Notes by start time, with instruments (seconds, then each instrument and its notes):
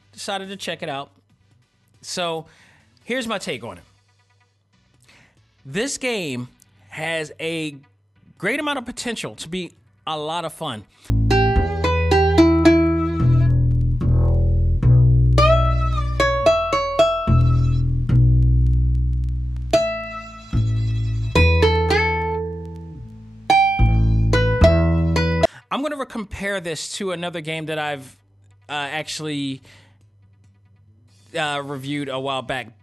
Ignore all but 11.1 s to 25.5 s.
Already playing: upright bass A1
11.30 resonator guitar played with a steel bar G4
11.56 upright bass E2
11.84 resonator guitar played with a steel bar B4
12.11 resonator guitar played with a steel bar G4
12.38 resonator guitar played with a steel bar E4
12.65 resonator guitar played with a steel bar E4
13.20 upright bass E1
14.01 upright bass E1
14.82 upright bass B1
15.38 resonator guitar played with a steel bar E5
15.99 resonator guitar played with a steel bar D5
16.20 resonator guitar played with a steel bar C#5
16.46 upright bass E1, resonator guitar played with a steel bar E5
16.72 resonator guitar played with a steel bar C#5
16.99 resonator guitar played with a steel bar E5
17.27 upright bass E1
18.09 upright bass B1
19.72 upright bass A1, resonator guitar played with a steel bar E5
20.53 upright bass A1
21.35 upright bass E2, resonator guitar played with a steel bar B4
21.62 resonator guitar played with a steel bar A4
21.90 resonator guitar played with a steel bar A4
22.98 upright bass A1
23.50 resonator guitar played with a steel bar G5
23.79 upright bass A1
24.33 resonator guitar played with a steel bar B4
24.61 upright bass E2, resonator guitar played with a steel bar E5
25.16 resonator guitar played with a steel bar B4